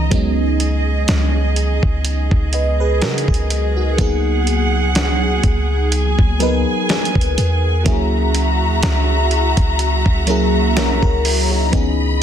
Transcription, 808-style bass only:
0.12 C#2
1.09 C#2
1.83 C#2
2.31 C#2
3.02 C#3
3.28 C#2
3.99 C#2
5.44 C#2
6.19 C#2
7.16 C#2
7.38 E2
7.86 C#2
8.61 D#2
8.83 C#2
9.57 C#2
10.06 C#2
10.77 B1
11.03 C#2
11.73 C#2

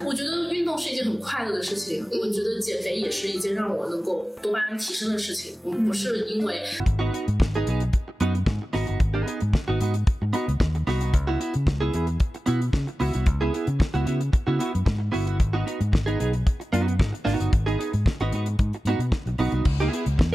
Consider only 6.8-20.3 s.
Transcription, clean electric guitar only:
6.84 muted clean electric guitar stroke
6.99 B3 D#4 F#4
7.13 B3 D#4 F#4
7.27 muted clean electric guitar stroke
7.40 muted clean electric guitar stroke
7.55 B3 D#4 G#4
7.68 B3 D#4 G#4
7.83 muted clean electric guitar stroke
8.08 muted clean electric guitar stroke
8.21 B3 D#4 F#4
8.34 muted clean electric guitar stroke
8.48 muted clean electric guitar stroke
8.62 muted clean electric guitar stroke
8.73 B3 D#4 F#4
8.87 B3 D#4 F#4
9.00 muted clean electric guitar stroke
9.14 B3 D#4 G#4
9.26 B3 D#4 G#4
9.41 muted clean electric guitar stroke
9.54 muted clean electric guitar stroke
9.68 B3 D#4 F#4
9.80 B3 D#4 F#4
9.95 muted clean electric guitar stroke
10.22 muted clean electric guitar stroke
10.33 B3 D#4 F#4
10.47 muted clean electric guitar stroke
10.60 muted clean electric guitar stroke
10.75 muted clean electric guitar stroke
10.87 B3 D#4 F#4
11.01 B3 D#4 F#4
11.14 muted clean electric guitar stroke
11.27 B3 E4 F#4
11.40 B3 E4 F#4
11.54 muted clean electric guitar stroke
11.67 muted clean electric guitar stroke
11.80 B3 E4 G#4
11.93 B3 E4 G#4
12.35 muted clean electric guitar stroke
12.46 B3 E4 F#4
12.61 muted clean electric guitar stroke
12.73 muted clean electric guitar stroke
12.87 muted clean electric guitar stroke
13.00 B3 E4 F#4
13.14 B3 E4 F#4
13.26 muted clean electric guitar stroke
13.41 B3 E4 G#4
13.53 B3 E4 G#4
13.68 muted clean electric guitar stroke
13.79 muted clean electric guitar stroke
13.94 B3 E4 F#4
14.05 B3 E4 F#4
14.21 muted clean electric guitar stroke
14.33 muted clean electric guitar stroke
14.47 B3 E4 F#4
14.59 B3 E4 F#4
14.73 muted clean electric guitar stroke
14.85 muted clean electric guitar stroke
14.99 muted clean electric guitar stroke
15.12 B3 E4 F#4
15.27 B3 E4 F#4
15.39 muted clean electric guitar stroke
15.53 B3 D#4 F#4
15.66 B3 D#4 F#4
15.81 muted clean electric guitar stroke
15.92 muted clean electric guitar stroke
16.06 B3 D#4 G#4
16.19 B3 D#4 G#4
16.33 muted clean electric guitar stroke
16.60 muted clean electric guitar stroke
16.73 B3 D#4 F#4
16.86 muted clean electric guitar stroke
17.00 muted clean electric guitar stroke
17.13 muted clean electric guitar stroke
17.25 B3 D#4 F#4
17.39 B3 D#4 F#4
17.53 muted clean electric guitar stroke
17.66 B3 D#4 G#4
17.78 B3 D#4 G#4
17.93 muted clean electric guitar stroke
18.06 muted clean electric guitar stroke
18.21 B3 D#4 F#4
18.33 B3 D#4 F#4
18.48 muted clean electric guitar stroke
18.75 muted clean electric guitar stroke
18.87 B3 D#4 F#4
19.01 muted clean electric guitar stroke
19.13 muted clean electric guitar stroke
19.27 muted clean electric guitar stroke
19.39 B3 D#4 F#4
19.54 B3 D#4 F#4
19.66 muted clean electric guitar stroke
19.80 B3 E4 G#4
19.92 B3 E4 G#4
20.05 muted clean electric guitar stroke
20.18 muted clean electric guitar stroke

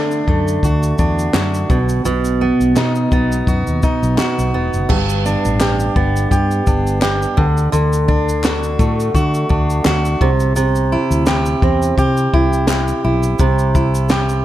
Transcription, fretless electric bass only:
Already playing: D3
0.27 F#2
0.63 D2
0.99 E2
1.34 F#2
1.70 B1
2.05 B1
2.60 B1
2.76 B2
3.12 B1
3.47 F#2
3.67 D#2
4.03 B1
4.38 B1
4.54 E1
4.74 F#1
4.90 G1
5.45 A1
5.96 G1
6.31 G2
6.67 G1
7.38 D2
7.73 D2
8.79 A2
9.14 D3
9.50 D2
9.86 D2
10.21 C2
11.11 D2
11.62 E2
11.97 C3
12.33 C2
13.04 B1
13.39 C2

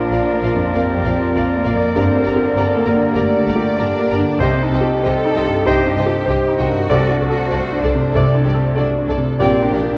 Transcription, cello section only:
Already playing: D4
0.75 C4
1.66 A#3
1.96 C4
2.87 A#3
3.16 A3
3.81 D4
4.41 C4
5.06 A4
5.67 G4
6.60 F#4
7.83 D4
8.15 C4
8.77 D4
9.40 C4
9.73 D4

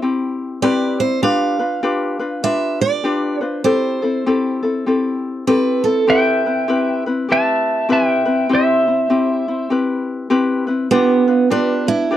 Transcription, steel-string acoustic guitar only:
Already playing: C5
0.62 D5
1.00 C5
1.23 F5
2.44 E5
2.81 D5
3.43 C5
3.64 C5
5.47 B4
5.84 A4
10.91 B3
11.51 D4
11.88 E4

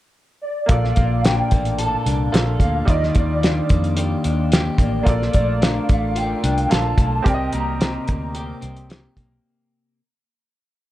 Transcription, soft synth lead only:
0.42 D5
0.68 F5
1.24 G5
1.79 A5
2.61 F5
2.89 D#5
3.16 D5
4.80 D5
5.62 F5
6.17 G5
6.71 A5
7.27 G5
7.53 A#5

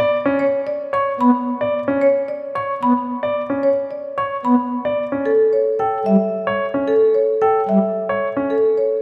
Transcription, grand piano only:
0.00 D5
0.26 C#4
0.93 C#5
1.61 D5
1.88 C#4
2.55 C#5
3.23 D5
3.50 C#4
4.18 C#5
4.85 D5
5.12 C#4
5.79 A4
6.47 C#5
6.74 C#4
7.42 A4
8.09 C#5
8.37 C#4

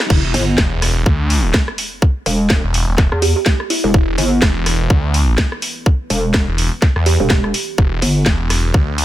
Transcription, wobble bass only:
0.34 G1
2.26 E1
3.12 E2
3.84 E1
4.18 G1
6.10 E1
7.20 E1
8.02 G1

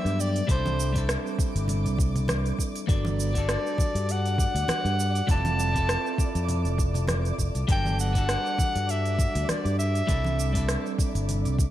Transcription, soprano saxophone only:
Already playing: E5
0.21 D5
0.51 C5
2.91 D5
4.12 F#5
5.31 A5
7.72 G5
8.01 F#5
8.91 E5
9.50 D5
9.79 E5

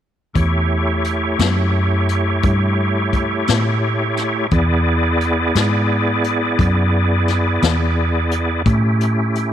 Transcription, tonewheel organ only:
0.34 A3 E4 G4 C#5
4.51 B3 E4 G#4 D5
8.66 A3 C#4 E4 G4

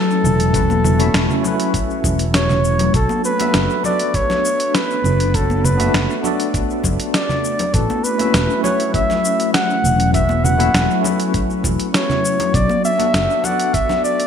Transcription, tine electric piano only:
Already playing: A3 C#4 E4 F#4 B4 E5
0.53 A3 C#4 E4 F#4 B4
0.98 A3 C#4 E4 F#4 E5
1.41 A3 C#4 E4
1.46 F#4 B4
2.93 B3 D4 F#4 A4 C#5
3.38 B3 D4 F#4 A4 E5
3.81 B3 D4 F#4
3.86 A4 B4
5.33 B3 D4 F#4 A4 C#5
5.78 B3 D4 F#4 A4 E5
6.21 B3 D4 F#4
6.26 A4 D5
7.73 A3 C#4 E4 F#4 B4
8.18 A3 C#4 E4 F#4 E5
8.61 A3 C#4 E4
8.66 F#4 B4
10.13 A3 C#4 E4 F#4 B4
10.58 A3 C#4 E4 F#4 E5
11.01 A3 C#4 E4
11.06 F#4 B4
12.52 B3 D4 F#4 A4 D5
12.97 B3 D4 F#4 A4 E5
13.41 B3 D4 F#4
13.45 A4 D5

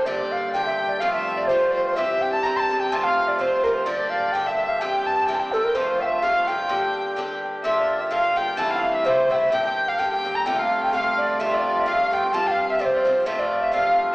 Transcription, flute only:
0.06 D5 E5
0.32 F5
0.53 G5
0.66 E5
0.89 D5
1.00 F5
1.13 E5
1.37 D5
1.48 C5
1.74 C5
1.85 C5
1.96 E5
2.22 G5
2.33 A5
2.43 A#5
2.56 A5 C6
2.80 G5
2.90 A5
3.04 F5
3.28 D5
3.38 C5 D5
3.64 A#4
3.75 C5
3.85 D5
4.10 F5
4.32 G5
4.45 G5
4.49 E5
4.69 F5
4.80 G5 A5
5.05 A5
5.27 G5
5.35 A5
5.40 G5
5.52 A4
5.64 A#4
5.75 C5
6.01 E5 G5
6.22 F5
6.47 G5
7.65 E5
7.78 D5
8.02 E5
8.12 F5
8.38 G5
8.59 A5
8.71 G5
8.76 F5
8.94 E5
9.05 C5
9.31 G5
9.36 E5
9.53 G5
9.65 G5
9.88 F5
9.99 G5
10.12 G5
10.35 A#5
10.46 G5
10.58 G5
10.62 F5
10.83 G5
10.92 F5 G5
11.17 D5
11.39 E5
11.53 E5
11.57 D5
11.77 E5
11.88 F5
12.14 G5
12.34 A5
12.48 F5 G5
12.70 E5
12.81 D5
12.85 C5
13.26 E5
13.39 D5
13.62 E5
13.73 F5

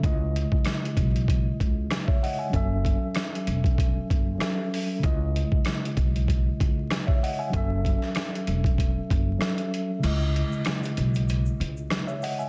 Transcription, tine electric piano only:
0.00 C#3 G#3 E4
0.06 D#5
2.07 C#5 E5
2.23 D#5 F#5
2.39 E5 G#5
2.49 F#3 C#4
2.54 A4 E5
4.38 F#3 C#4 A4 E5
4.99 C#3 G#3
5.03 E4 D#5
7.07 C#5 E5
7.23 D#5 F#5
7.39 E5 G#5
7.50 F#3 C#4
7.54 A4 E5
9.38 F#3 C#4 A4 E5
9.99 C#3 G#3
10.03 E4 D#5
12.07 C#5 E5
12.23 D#5 F#5
12.39 E5 G#5

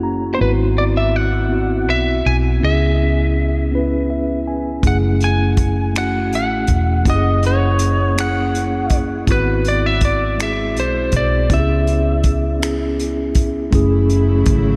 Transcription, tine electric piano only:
Already playing: A#3 C#4 E4 F#4 G#4 F#5
0.03 A#5
0.38 B3 C4 E4 F#4
1.49 B3 C4 E4
1.53 F#4
2.60 B3 C#4 E4 G#4
3.71 B3 C#4 E4
3.75 B4
4.10 E5
4.48 G#5
4.82 A3 C#4 E4 G#4
5.93 A3 C#4 E4
5.97 F#4
7.04 A#3 C#4 E4
7.08 G4
7.14 G#4
8.15 A#3 C#4 E4 G#4
9.26 B3 C4 E4
9.30 F#4
10.38 G#3 C4 E4 G#4
11.48 B3 C#4 E4
11.53 G4
11.59 G#4
12.60 B3 C#4 E4 G#4
13.71 A3 C#4 E4
13.75 G#4

